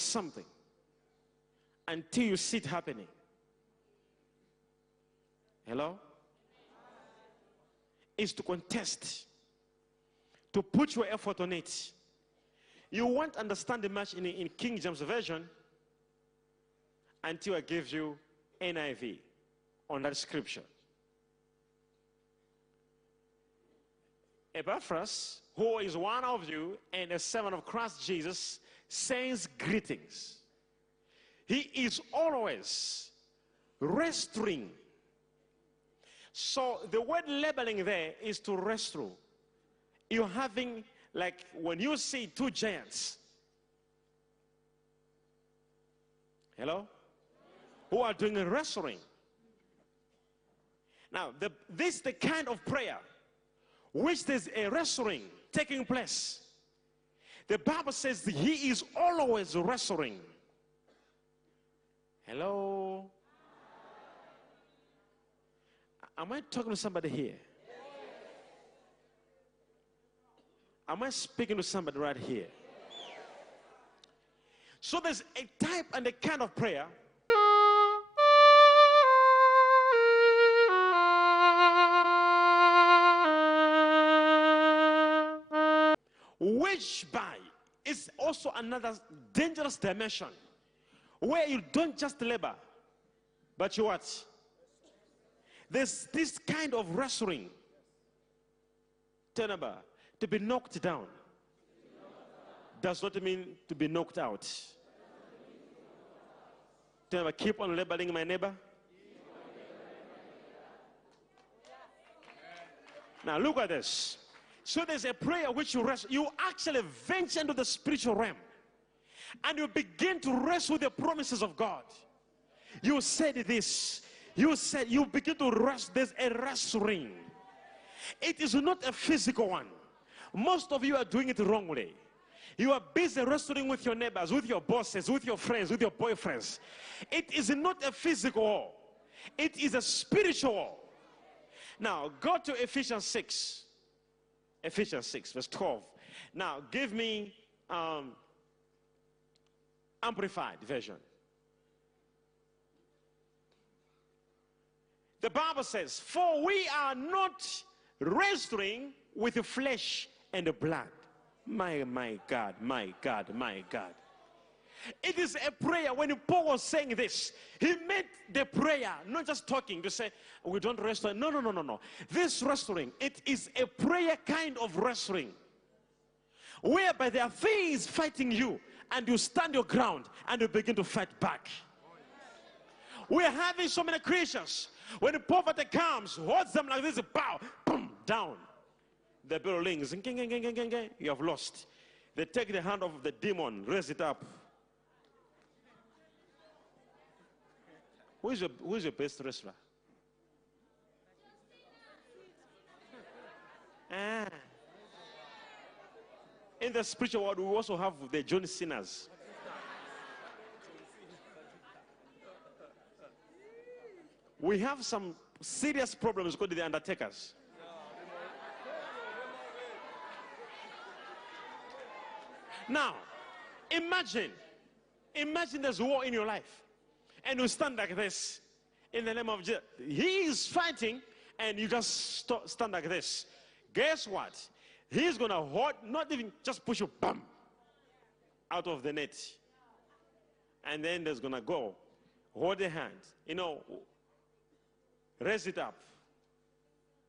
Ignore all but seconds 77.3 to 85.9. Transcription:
77.35 G#4
78.18 D5
79.03 C5
79.93 A#4
80.69 F#4
80.92 F4
82.04 F4
83.25 D#4
85.53 D#4

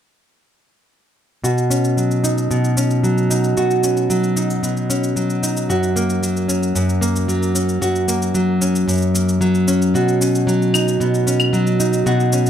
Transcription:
1.43 B2 F#4, cabasa
1.58 cabasa
1.70 C#4, cabasa
1.85 cabasa
1.97 F#3, cabasa
2.11 cabasa
2.24 D#4, cabasa
2.38 cabasa
2.51 B2, cabasa
2.64 cabasa
2.77 C#4, cabasa
2.91 cabasa
3.03 F#3, cabasa
3.18 cabasa
3.30 D#4, cabasa
3.44 cabasa
3.57 B2 F#4, cabasa
3.71 cabasa
3.83 C#4, cabasa
3.97 cabasa
4.10 F#3, cabasa
4.24 cabasa
4.36 D#4, cabasa
4.50 cabasa
4.63 B2, cabasa
4.77 cabasa
4.90 C#4, cabasa
5.04 cabasa
5.16 F#3, cabasa
5.30 cabasa
5.43 D#4, cabasa
5.57 cabasa
5.69 F#2 F#4, cabasa
5.83 cabasa
5.96 A#3, cabasa
6.10 cabasa
6.22 F#3, cabasa
6.37 cabasa
6.48 C#4, cabasa
6.63 cabasa
6.75 F#2, cabasa
6.89 cabasa
7.01 A#3, cabasa
7.16 cabasa
7.28 F#3, cabasa
7.43 cabasa
7.55 C#4, cabasa
7.69 cabasa
7.81 F#2 F#4, cabasa
7.95 cabasa
8.08 A#3, cabasa
8.22 cabasa
8.35 F#3, cabasa
8.61 C#4, cabasa
8.76 cabasa
8.88 F#2, cabasa
8.91 cabasa
8.95 cabasa
8.98 cabasa
9.00 cabasa
9.02 cabasa
9.14 A#3, cabasa
9.29 cabasa
9.41 F#3, cabasa
9.55 cabasa
9.68 C#4, cabasa
9.82 cabasa
9.94 B2 F#4, cabasa
10.08 cabasa
10.21 C#4, cabasa
10.35 cabasa
10.47 F#3, cabasa
10.62 cabasa
10.74 D#4, cabasa, claves
10.88 cabasa
11.00 B2, cabasa
11.14 cabasa
11.27 C#4, cabasa
11.40 cabasa, claves
11.53 F#3, cabasa
11.67 cabasa
11.80 D#4, cabasa
11.93 cabasa
12.06 B2 F#4, cabasa
12.20 cabasa
12.33 C#4, cabasa
12.46 cabasa

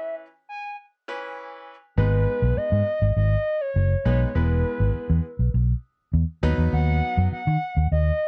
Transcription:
Already playing: E3 C#4 B4 E5
0.49 G#5
1.08 E3 C#4 B4
1.97 G#1 G#3 B3 D#4 B4
2.42 B1
2.57 D#5, muted fingered electric bass stroke
2.72 G#2
3.02 G#1
3.16 G#1 D#5
3.61 C#5
3.76 F#1
4.05 B1 G#3 B3 D#4 B4 C#5
4.28 C#5
4.35 E1 G#3 B3 E4 B4
4.80 G#1
4.95 muted fingered electric bass stroke
5.10 E2
5.39 B1
5.54 B1
6.13 E2
6.43 D#2 F#3 B3 D#4 B4
6.58 E2
6.73 D#2 F#5
7.17 F#2
7.32 F#5, muted fingered electric bass stroke
7.47 D#3
7.77 D#2
7.92 D#2 D#5

